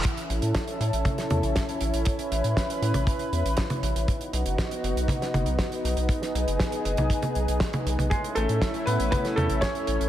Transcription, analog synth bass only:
X:1
M:4/4
L:1/16
Q:1/4=119
K:Alyd
V:1 name="Analog synth bass" clef=bass
z2 A,,, A,, z2 A,, A,,, z2 E,, A,,, z2 A,,, A,,, | z2 A,,, A,, z2 A,, A,,, z2 E,, A,,, z2 A,,, A,,, | z2 B,,, F,,, z2 F,,, B,,, z2 F,,, B,,, z2 B,,, B,,, | z2 B,,, F,,, z2 F,,, B,,, z2 B,,, B,,, z2 B,,, B,,, |
z2 A,,, A,, z2 A,, A,,, z2 E,, A,,, z2 A,,, A,,, |]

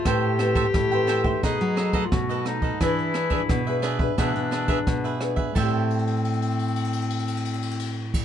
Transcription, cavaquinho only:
X:1
M:4/4
L:1/16
Q:1/4=87
K:Am
V:1 name="Cavaquinho"
[Aceg]2 [Aceg] [Aceg] z [ceg] [Aceg] [ceg] [^DB^d]2 [DABd] [DABd] z [ABd]2 [ABd] | [D^GBe]2 [DGBe] [DGBe] z [GBe] [DGBe] [GBe] [DGBe]2 [DGBe] [DGBe] z [GBe]2 [GBe] | [Aceg]16 |]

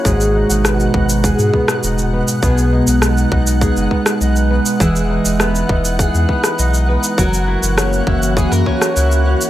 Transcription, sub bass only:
X:1
M:4/4
L:1/16
Q:1/4=101
K:Elyd
V:1 name="Sub bass" clef=bass
G,,,3 G,,,3 G,,,3 G,, z2 D,,,3 z | B,,,3 B,,,3 B,,,3 F,,, z2 B,,,3 z | E,,,3 E,,,3 E,,,3 E,, z2 B,,,3 z | F,,,3 F,,,3 F,,,3 F,, z2 C,,3 z |]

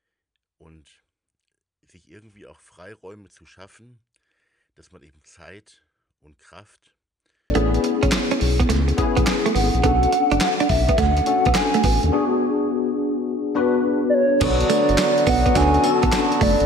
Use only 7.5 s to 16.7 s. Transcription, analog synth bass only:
X:1
M:4/4
L:1/16
Q:"Swing 16ths" 1/4=105
K:Bdor
V:1 name="Analog synth bass" clef=bass
A,,,2 z G,,, z2 B,,,2 C,,2 z A,,, z2 G,,, ^A,,, | B,,,2 z F,,, z2 B,,,2 D,,2 z B,,, z2 A,,, ^D,, | z16 | B,,,2 z F,,, z2 B,,,2 D,,2 z A,,, z2 F,,, G,,, |]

